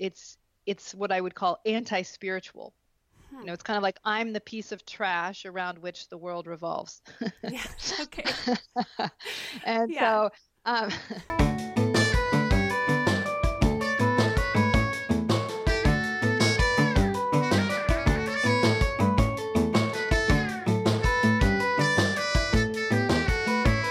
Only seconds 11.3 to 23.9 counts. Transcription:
11.39 cello D3, clean electric guitar A3 F#4, kick, closed hi-hat
11.58 closed hi-hat
11.76 cello A2, clean electric guitar B3 A4, closed hi-hat
11.94 cello A2, muted trumpet D5, snare, closed hi-hat
12.13 muted trumpet B4, clean electric guitar B4, kick, closed hi-hat
12.32 cello D3, clean electric guitar A3, closed hi-hat
12.51 cello G2, clean electric guitar C#4 G4, muted trumpet C#5, kick, closed hi-hat
12.69 clean electric guitar B4, muted trumpet D5, closed hi-hat
12.88 cello D3, clean electric guitar B3, closed hi-hat
13.06 cello G2, snare, closed hi-hat
13.26 clean electric guitar D5, closed hi-hat
13.43 clean electric guitar E4, kick, closed hi-hat
13.62 cello D2, clean electric guitar A3 A4, kick, closed hi-hat
13.81 clean electric guitar C#5, muted trumpet D5, closed hi-hat
13.99 cello A2, clean electric guitar B3 B4, muted trumpet A4, closed hi-hat
14.17 cello A2, clean electric guitar A4, snare, closed hi-hat
14.36 muted trumpet B4, clean electric guitar C#5, kick, closed hi-hat
14.54 cello G#2, clean electric guitar A3 B4, muted trumpet C#5, closed hi-hat
14.74 cello A2, clean electric guitar C#4 C#5, kick, closed hi-hat
14.93 muted clean electric guitar stroke, closed hi-hat
15.10 cello E2, clean electric guitar A3, closed hi-hat
15.29 cello A2, clean electric guitar C#5, snare, closed hi-hat
15.48 clean electric guitar A4, snare, closed hi-hat
15.67 clean electric guitar E4 A4, muted trumpet G4, kick, closed hi-hat
15.84 cello D3, clean electric guitar A3 F#4, muted trumpet A4, kick, closed hi-hat
16.03 closed hi-hat
16.22 cello A2, clean electric guitar B3 A4, closed hi-hat
16.39 cello A2, muted trumpet C#5, snare, closed hi-hat
16.58 clean electric guitar B4, muted trumpet D5, kick, closed hi-hat
16.77 cello D3, clean electric guitar A3, closed hi-hat
16.96 cello G2, clean electric guitar C#4 G4, kick, closed hi-hat
17.14 clean electric guitar B4, closed hi-hat
17.33 cello D3, clean electric guitar B3, closed hi-hat
17.41 muted trumpet F#4
17.51 cello G2, muted trumpet G4, snare, closed hi-hat
17.59 muted trumpet A#4
17.69 muted trumpet B4, clean electric guitar D5, snare, closed hi-hat
17.78 muted trumpet D4 G4
17.87 muted trumpet B3, clean electric guitar E4, kick, closed hi-hat
17.96 muted trumpet C#4
18.06 cello D2, clean electric guitar A3 A4, muted trumpet D4, kick, closed hi-hat
18.17 muted trumpet F#4
18.26 muted trumpet A4, clean electric guitar C#5, closed hi-hat
18.35 muted trumpet D5
18.44 cello A2, clean electric guitar B3 B4, muted trumpet C#5, closed hi-hat
18.63 cello A2, clean electric guitar A4, snare, closed hi-hat
18.81 clean electric guitar C#5, kick, closed hi-hat
19.00 cello G2, clean electric guitar A3 B4, closed hi-hat
19.18 cello A2, clean electric guitar C#4 C#5, kick, closed hi-hat
19.37 clean electric guitar A4, closed hi-hat
19.55 cello E2, clean electric guitar A3, closed hi-hat
19.74 cello A2, clean electric guitar C#5, snare, closed hi-hat
19.93 clean electric guitar A4, muted trumpet B4, snare, closed hi-hat
20.11 clean electric guitar E4 A4, muted trumpet A4, kick, closed hi-hat
20.28 cello D3, clean electric guitar A3 F#4, kick, closed hi-hat
20.49 closed hi-hat
20.67 cello A2, clean electric guitar F#3 A4, closed hi-hat
20.86 cello A2, snare, closed hi-hat
21.02 muted trumpet A4, clean electric guitar B4, kick, closed hi-hat
21.23 cello A2, clean electric guitar A3, closed hi-hat
21.40 cello G2, clean electric guitar C#4 G4, muted trumpet B4, kick, closed hi-hat
21.60 clean electric guitar B4, closed hi-hat
21.78 cello D3, clean electric guitar G3, muted trumpet D5, closed hi-hat
21.97 cello G2, snare, closed hi-hat
22.16 muted trumpet B4, clean electric guitar D5, closed hi-hat
22.35 clean electric guitar E4, kick, closed hi-hat
22.53 cello A2, clean electric guitar A3 A4, muted trumpet A4, kick, closed hi-hat
22.74 muted trumpet A4, closed hi-hat
22.91 cello A2, clean electric guitar B3 G4, muted trumpet G4, closed hi-hat
23.09 cello E2, muted trumpet G4, snare, closed hi-hat
23.27 muted trumpet F#4, clean electric guitar A4, kick, closed hi-hat
23.46 clean electric guitar A3 B4, closed hi-hat
23.65 cello A2, clean electric guitar C#4 C#5, muted trumpet E4, kick, closed hi-hat
23.84 clean electric guitar B4, closed hi-hat

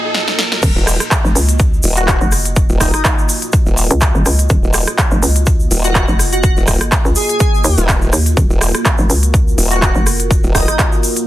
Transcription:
Already playing: analog synth pad A#3 F4 F#4 D#5, riser, swell
0.14 snare
0.28 snare
0.39 snare
0.52 snare
0.62 fm bass D#1, analog synth pad A#3 F4 F#4 D#5, kick, closed hi-hat, crash, shaker
0.76 wobble bass D#1, shaker
0.87 cross-stick, open hi-hat, shaker
1.00 cross-stick, closed hi-hat, shaker
1.11 kick, clap, closed hi-hat, shaker
1.25 fm bass F1, shaker
1.35 fm bass C#2, open hi-hat, shaker
1.49 closed hi-hat, shaker
1.59 kick, closed hi-hat, shaker
1.73 shaker
1.83 wobble bass D#1, open hi-hat, shaker
1.97 digital synth lead F#4, closed hi-hat, shaker
2.08 digital synth lead F#4, kick, clap, closed hi-hat, shaker
2.21 fm bass F1, shaker
2.32 cross-stick, open hi-hat, shaker
2.45 closed hi-hat, shaker
2.56 kick, closed hi-hat, shaker
2.69 wobble bass D#1, shaker
2.81 digital synth lead D#4, kick, cross-stick, open hi-hat, shaker
2.94 digital synth lead D#4, cross-stick, closed hi-hat, shaker
3.05 kick, clap, closed hi-hat, shaker
3.19 shaker
3.29 open hi-hat, shaker
3.42 closed hi-hat, shaker
3.53 kick, closed hi-hat, shaker
3.66 wobble bass D#1, shaker
3.77 open hi-hat, shaker
3.91 fm bass C#2, closed hi-hat, shaker
4.01 kick, clap, closed hi-hat, shaker
4.15 fm bass D#1, shaker
4.26 fm bass C#2, cross-stick, open hi-hat, shaker
4.39 closed hi-hat, shaker
4.49 fm bass D#1, kick, closed hi-hat, shaker
4.63 wobble bass D#1, shaker
4.74 cross-stick, open hi-hat, shaker
4.87 cross-stick, closed hi-hat, shaker
4.98 kick, clap, closed hi-hat, shaker
5.11 fm bass F1, shaker
5.22 fm bass C#2, open hi-hat, shaker
5.36 closed hi-hat, shaker
5.46 kick, closed hi-hat, shaker
5.60 shaker
5.71 wobble bass D#1, open hi-hat, shaker
5.84 digital synth lead F#4, closed hi-hat, shaker
5.95 digital synth lead F#4, kick, clap, closed hi-hat, shaker
6.08 fm bass F1, shaker
6.19 cross-stick, open hi-hat, shaker
6.32 digital synth lead F#4, closed hi-hat, shaker
6.43 digital synth lead F#4, kick, closed hi-hat, shaker
6.57 wobble bass D#1, shaker
6.67 kick, cross-stick, open hi-hat, shaker
6.81 cross-stick, closed hi-hat, shaker
6.92 kick, clap, closed hi-hat, shaker
7.05 fm bass C#2, shaker
7.16 digital synth lead G#4, open hi-hat, shaker
7.29 closed hi-hat, shaker
7.40 kick, closed hi-hat, shaker
7.54 shaker
7.64 fm bass D#2, open hi-hat, shaker
7.78 wobble bass D#1, closed hi-hat, shaker
7.89 kick, clap, closed hi-hat, shaker
8.02 shaker
8.13 fm bass D#2, cross-stick, open hi-hat, shaker
8.26 closed hi-hat, shaker
8.37 fm bass D#1, analog synth pad A#4, kick, closed hi-hat, shaker
8.50 wobble bass D#1, shaker
8.61 cross-stick, open hi-hat, shaker
8.75 cross-stick, closed hi-hat, shaker
8.85 kick, clap, closed hi-hat, shaker
8.98 fm bass F1, shaker
9.10 fm bass C#2, open hi-hat, shaker
9.23 closed hi-hat, shaker
9.34 kick, closed hi-hat, shaker
9.48 shaker
9.58 wobble bass D#1, open hi-hat, shaker
9.71 digital synth lead F#4, closed hi-hat, shaker
9.82 digital synth lead F#4, kick, clap, closed hi-hat, shaker
9.95 fm bass F1, shaker
10.06 cross-stick, open hi-hat, shaker
10.20 closed hi-hat, shaker
10.31 kick, closed hi-hat, shaker
10.44 wobble bass D#1, shaker
10.55 digital synth lead D#4, kick, cross-stick, open hi-hat, shaker
10.68 digital synth lead D#4, cross-stick, closed hi-hat, shaker
10.79 kick, clap, closed hi-hat, shaker
10.92 shaker
11.03 open hi-hat, shaker
11.16 closed hi-hat, shaker

